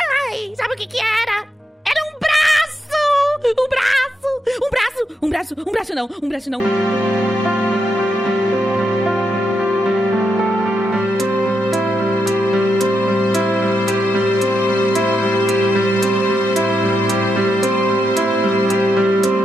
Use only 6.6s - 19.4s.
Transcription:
<<
  \new Staff \with { instrumentName = "String section" } { \time 4/4 \key a \minor \tempo 4 = 112 <a f' g'>1~ | <a f' g'>1 | <a, g c''>1~ | <a, g c''>1~ |
<a, g c''>1~ | <a, g c''>1 | }
  \new Staff \with { instrumentName = "Upright piano" } { \time 4/4 \key a \minor g8 c'8 g8 f'8 g8 g'8 g8 c'8 | g8 f'8 g8 g'8 g8 a8 a'8 g'8 | g8 c'8 g8 e'8 g8 g'8 g8 c'8 | g8 e'8 g8 g'8 g8 c'8 g8 e'8 |
g8 g'8 g8 c'8 g8 e'8 g8 g'8 | g8 c'8 g8 e'8 g8 g'8 g8 c'8 | }
  \new Staff \with { instrumentName = "Cello section" } { \clef bass \time 4/4 \key a \minor a,1~ | a,1 | r1 | r1 |
r1 | r1 | }
  \new DrumStaff \with { instrumentName = "Drums" } \drummode { \time 4/4 r4 r4 r4 r4 | r4 r4 r4 r4 | r8 hh8 r8 hh8 r8 hh8 r8 hh8 | r8 hh8 r8 hh8 r8 hh8 r8 hh8 |
r8 hh8 r8 hh8 r8 hh8 r8 hh8 | r8 hh8 r8 hh8 r8 hh8 r8 hh8 | }
>>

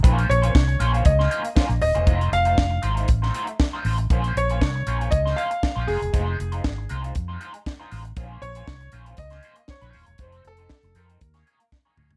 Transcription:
<<
  \new Staff \with { instrumentName = "Grand piano" } { \time 4/4 \key bes \minor \tempo 4 = 118 r8 des''4. ees''4. ees''8~ | ees''8 f''4 r2 r8 | r8 des''4. ees''8 f''4 aes'8~ | aes'4. r2 r8 |
r8 des''4 r8 ees''4 des''4 | c''8 a'4 bes'4. r4 | }
  \new Staff \with { instrumentName = "Clean electric guitar" } { \time 4/4 \key bes \minor <bes des' f' c''>8 r16 <bes des' f' c''>16 r8 <bes des' f' c''>16 <bes des' f' c''>16 r16 <bes des' f' c''>16 <bes des' f' c''>16 r16 <bes des' f' c''>16 r8 <bes des' f' c''>16 | <a ees' f' c''>8 r16 <a ees' f' c''>16 r8 <a ees' f' c''>16 <a ees' f' c''>16 r16 <a ees' f' c''>16 <a ees' f' c''>16 r8 <a ees' f' c''>16 <a ees' f' c''>16 r16 | <bes des' f' c''>8 r16 <bes des' f' c''>16 r8 <bes des' f' c''>16 <bes des' f' c''>16 r16 <bes des' f' c''>16 <bes des' f' c''>16 r8 <bes des' f' c''>16 <aes ees' f' c''>16 r16 | <aes ees' f' c''>8 r16 <aes ees' f' c''>16 r8 <aes ees' f' c''>16 <aes ees' f' c''>16 r16 <aes ees' f' c''>16 <aes ees' f' c''>16 r8 <aes ees' f' c''>16 <aes ees' f' c''>16 r16 |
<bes des' f' c''>8 r16 <bes des' f' c''>16 r8 <bes des' f' c''>16 <bes des' f' c''>16 r16 <bes des' f' c''>16 <bes des' f' c''>16 r8 <bes des' f' c''>16 <bes des' f' c''>16 r16 | <c' ees' a' c''>8 r16 <c' ees' a' c''>16 r8 <c' ees' a' c''>16 <c' ees' a' c''>16 r16 <bes ees' aes' des''>16 <bes ees' aes' des''>16 r8 <bes ees' aes' des''>16 <bes ees' aes' des''>16 r16 | }
  \new Staff \with { instrumentName = "Fingered electric bass" } { \clef bass \time 4/4 \key bes \minor bes,,8 bes,,8 c,8 bes,,8 des,8 r8. bes,,16 ees,,16 e,,16 | f,,8 f,,8 f,,8 aes,,8 a,,8 r4 a,,8 | bes,,8 bes,,8 c,8 bes,,8 des,8 r8. bes,,16 f,,16 e,,16 | f,,8 f,,8 aes,,8 c,8 f,8 r4 a,,8 |
bes,,8 bes,,8 c,8 bes,,8 des,8 r8. bes,,16 ees,,16 e,,16 | f,,8 f,,8 r16 f,,16 f,8 ees,8 r4 d,8 | }
  \new DrumStaff \with { instrumentName = "Drums" } \drummode { \time 4/4 <hh bd>16 hh16 hh16 hh16 <bd sn>16 hh16 hh16 hh16 <hh bd>16 sn16 hh16 hh16 <bd sn>16 hh16 hho16 hh16 | <hh bd>16 hh16 hh16 hh16 <bd sn>8 hh16 hh16 <hh bd>16 sn16 hh16 hh16 <bd sn>8 hho16 hh16 | <hh bd>16 hh16 hh16 hh16 <bd sn>8 hh16 hh16 <hh bd>16 sn16 hh16 hh16 <bd sn>8 hho16 hh16 | <hh bd>8 hh16 hh16 <bd sn>8 hh16 hh16 <hh bd>8 hh16 hh16 <bd sn>8 hho16 hh16 |
<hh bd>8 hh16 hh16 <bd sn>16 hh16 hh16 hh16 <hh bd>16 <hh sn>16 hh16 hh16 <bd sn>16 hh16 hho16 hh16 | <hh bd>16 hh16 hh16 hh16 <bd sn>16 hh16 hh16 hh16 <hh bd>16 <hh sn>16 hh16 hh16 <bd sn>8 toml16 tomfh16 | }
>>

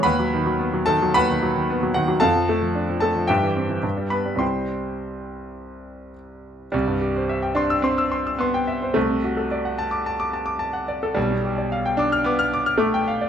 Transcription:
\new Staff \with { instrumentName = "Grand piano" } { \time 4/4 \key b \mixolydian \tempo 4 = 109 << { <b' fis'' b''>4. <a' a''>8 <b' fis'' b''>4. <fis' fis''>8 | \key c \major <a' f'' a''>4. <a' a''>8 <g' e'' g''>4. <b' b''>8 | <c'' g'' c'''>2. r4 | g4. d'8 c'4 b4 |
a1 | g4. d'8 b4 a4 | } \\ { dis,16 fis16 dis16 fis16 b16 fis16 dis16 fis16 dis,16 dis16 fis16 dis16 b16 fis16 dis16 fis16 | f,16 f16 a16 f16 d'16 f16 a16 f16 g,16 e16 c'16 e16 g,16 g16 b16 g16 | <c, g c' e'>1 | c,16 g,16 g'16 c''16 e''16 g''16 c'''16 e'''16 c'''16 e'''16 c'''16 e'''16 c'''16 g''16 e''16 c''16 |
c,16 c16 fis'16 a'16 d''16 fis''16 a''16 d'''16 a''16 d'''16 a''16 d'''16 a''16 fis''16 d''16 a'16 | b,,16 b,16 g'16 d''16 f''16 g''16 d'''16 f'''16 d'''16 f'''16 d'''16 f'''16 d'''16 g''16 f''16 d''16 | } >> }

